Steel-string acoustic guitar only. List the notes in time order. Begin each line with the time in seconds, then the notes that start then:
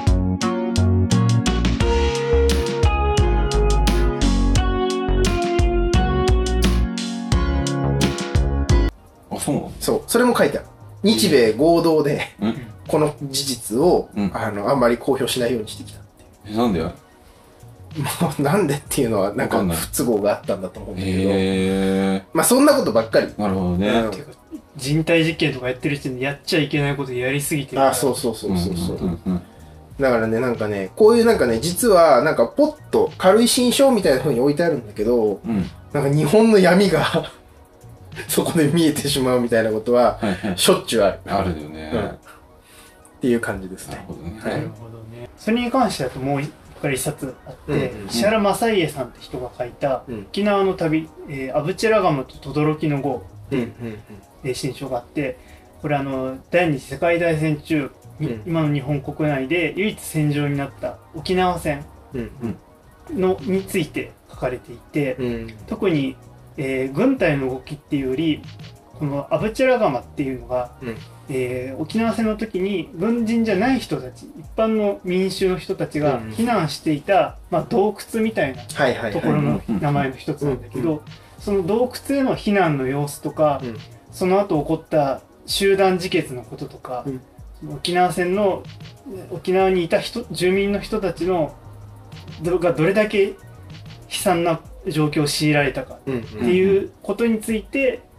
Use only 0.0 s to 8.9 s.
Already playing: A#3 C#4 F4
0.41 F#3 A#3 C#4 F4
1.10 F#3 A#3 C#4
1.79 C#3 G#3 B3 F4
2.48 C#3 G#3 B3 F4
3.18 C#3 G#3 B3 F4
3.87 C#3 G#3 B3 F4
4.22 F#3 A#3 C#4
5.93 F#3 A#3 C#4
6.62 F#3 A#3 C#4 F4
7.32 C#3 F3 G#3 C#4 F4 B4
8.00 G#3 C#4 F4 B4
8.69 G#3 C#4 F4 B4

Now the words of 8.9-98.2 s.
あ、そうなの？そう、それも書いてある。日米合同で、うん。この事実を、うんあの、あんまり公表しないようにしてきたっていえ、なんで？へう。もうなんでっていうのは、なんかわかんない不都合があったんだと思うんだけど、え。まあそんなことばっかり。なるほどね。うんてか人体実験とかやってる人にやっちゃいけないことやりすぎてるあ、そうそうそうそうそう。んんうんだからね、なんかね、こういうなんかね、実は、なんかポッと軽い新書みたいな風に置いてあるんだけど、うん。なんか日本の闇がそこで見えてしまうみたいなことは。しょっちゅうある。あるよね。うんっていう感じですね。なるほどね。はいなるほどね。それに関してだともう一から一冊あって、うんうん石原正家さんって人が書いたうん沖縄の旅、えーアブチェラガムと轟の号うんうんえー新書があってこれあの第二次世界大戦中、にうん。今の日本国内で唯一戦場になった沖縄戦うんのについて書かれていて、うん。特に、えー軍隊の動きっていうよりこのアブチェラガマっていうのが、うん。えー沖縄戦の時に軍人じゃない人たち一般の民衆の人たちがうん。避難していた、まあ、洞窟みたいなところはいの名前の一つなんだけうどその洞窟への避難の様子とか、うんその後起こった集団自決のこととか、うん。沖縄戦のえ沖縄にいた人住民の人たちのどがどれだけ悲惨な状況を強いられたかうんうん。っていうことについて、